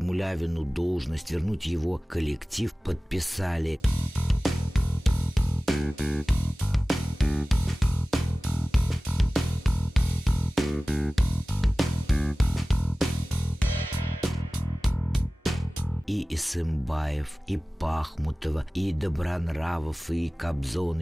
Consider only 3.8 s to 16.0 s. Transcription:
<<
  \new Staff \with { instrumentName = "Picked electric bass" } { \clef bass \time 4/4 \key e \minor \tempo 4 = 98 e,,8 e,,8 e,,8 e,,8 e,,8 e,,8 d,8 d,8 | e,,8 g,,8 e,,8 d,8 e,,8 e,,8 e,,8 e,,8 | e,,8 e,,8 e,,8 e,,8 e,,8 e,,8 d,8 d,8 | e,,8 g,,8 e,,8 d,8 e,,8 e,,8 e,,8 e,,8 |
e,,8 e,,8 e,,8 e,,8 e,,4 e,,8 e,,8 | }
  \new DrumStaff \with { instrumentName = "Drums" } \drummode { \time 4/4 <hho bd>8 hho16 bd16 <hho sn>8 <hho bd>8 <hho bd>8 <hho bd>8 <hho sn>8 hho8 | <hho bd>8 hho16 bd16 <hho sn>8 <hho bd>8 <hho bd>16 sn16 <hho bd>8 <hho sn>8 hho8 | <hho bd>16 sn16 hho16 bd16 <hho sn>8 <hho bd>8 <hho bd>8 <hho bd>8 <hho sn>8 hho8 | <hho bd>8 hho16 bd16 <hho sn>8 <hho bd>8 <hho bd>16 sn16 <hho bd>8 <hho sn>8 hho8 |
<cymc bd>8 hh8 <hh sn>8 hh8 <hh bd>8 <hh bd>8 <hh sn>8 hh8 | }
>>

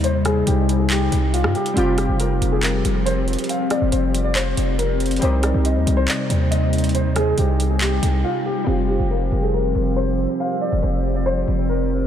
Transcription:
<<
  \new Staff \with { instrumentName = "Grand piano" } { \time 4/4 \key c \minor \tempo 4 = 139 c''8 aes'8 g'8. aes'16 g'4 f'8 g'8 | f'8 g'8 bes'8. aes'16 bes'4 c''4 | f''8 d''8 c''8. d''16 c''4 bes'4 | c''8 d''8 ees''8. c''16 d''4 ees''4 |
c''8 aes'8 g'8. aes'16 g'4 f'8 g'8 | f'8 g'8 bes'8. aes'16 bes'4 c''4 | f''8 d''8 c''8. d''16 c''4 bes'4 | }
  \new Staff \with { instrumentName = "Synth keys" } { \time 4/4 \key c \minor r1 | <g c' f' g'>1~ | <g c' f' g'>1 | <g c' ees' g'>1~ |
<g c' ees' g'>1 | <g c' f' g'>1~ | <g c' f' g'>1 | }
  \new Staff \with { instrumentName = "Ambient pad" } { \time 4/4 \key c \minor <c g ees'>1 | <f c' g'>1~ | <f c' g'>1 | <c g ees'>1~ |
<c g ees'>1 | <f c' g'>1~ | <f c' g'>1 | }
  \new Staff \with { instrumentName = "808-style bass" } { \clef bass \time 4/4 \key c \minor ees,4 c,4. c,8. g,16 r8 | f,,8. f,,8. f,,4 f,,4~ f,,16 r16 | r8. f,,16 f,,4. f,,4. | c,8. c,8 ees,16 c,8 r8 ees,4.~ |
ees,4 c,4. c,8 r4 | f,,8. f,,8. f,,4 f,,4~ f,,16 r16 | r8. f,,16 f,,4. f,,4. | }
  \new DrumStaff \with { instrumentName = "Drums" } \drummode { \time 4/4 hh8 <hh ss>8 hh8 hh8 <hc hh>8 hh8 hh16 ss16 hh16 hh16 | hh8 <hh ss>8 hh8 hh8 <hc hh>8 hh8 hh8 hh32 hh32 hh32 hh32 | hh8 <hh ss>8 hh8 hh8 <hc hh>8 hh8 hh8 hh32 hh32 hh32 hh32 | hh8 <hh ss>8 hh8 hh8 <hc hh>8 hh8 hh8 hh32 hh32 hh32 hh32 |
hh8 <hh ss>8 hh8 hh8 <hc hh>8 hh8 r4 | r4 r4 r4 r4 | r4 r4 r4 r4 | }
>>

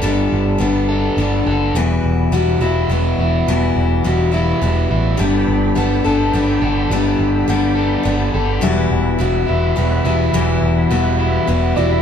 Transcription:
<<
  \new Staff \with { instrumentName = "Tonewheel organ" } { \time 3/4 \key e \minor \tempo 4 = 105 << { r2. | r2. | r2. | b''2.~ |
b''2.~ | b''2.~ | b''2. | } \\ { r2. | r2. | r2. | <a' d'' g''>2.~ |
<a' d'' g''>2. | <e'' fis''>2.~ | <e'' fis''>2. | } >> }
  \new Staff \with { instrumentName = "Grand piano" } { \time 3/4 \key e \minor r2. | r2. | r2. | r2. |
r2. | r2. | r2 r8 d''16 e''16 | }
  \new Staff \with { instrumentName = "Overdriven electric guitar" } { \time 3/4 \key e \minor <g b d' a'>4 b8 a'8 d'8 a'8 | e,4 fis'8 e'8 b8 e'8 | e,4 fis'8 e'8 b8 e'8 | g4 b8 a'8 d'8 a'8 |
g4 b8 a'8 d'8 a'8 | e,4 fis'8 e'8 b8 e'8 | e,4 fis'8 e'8 b8 e'8 | }
  \new Staff \with { instrumentName = "Steel-string acoustic guitar" } { \time 3/4 \key e \minor <g b d' a'>4 <g b d' a'>4 <g b d' a'>4 | <e, e g b e' fis'>4 <g b e' fis'>8 <g b e' fis'>8 <g b e' fis'>4 | <e, e g b e' fis'>4 <g b e' fis'>8 <g b e' fis'>8 <g b e' fis'>4 | <g b d' a'>4 <g b d' a'>8 <b d' a'>8 <g b d' a'>4 |
<g b d' a'>4 <g b d' a'>4 <g b d' a'>4 | <e, e g b e' fis'>4 <g b e' fis'>4 <g b e' fis'>8 <g b e' fis'>8 | <e, e g b e' fis'>4 <g b e' fis'>4 <g b e' fis'>8 <g b e' fis'>8 | }
  \new Staff \with { instrumentName = "Picked electric bass" } { \clef bass \time 3/4 \key e \minor g,,8 g,,8 g,,4 g,,8 fis,,8 | e,,8 e,,8 e,,8 e,,8 e,,8 e,,8 | e,,8 e,,8 e,,4 e,,8 a,,8 | g,,8 g,,8 g,,8 g,,8 g,,8 g,,8 |
g,,8 g,,8 g,,4 g,,8 g,,8 | e,,8 e,,8 e,,8 e,,8 e,,8 e,,8 | e,,8 e,,8 e,,4 e,,8 e,,8 | }
>>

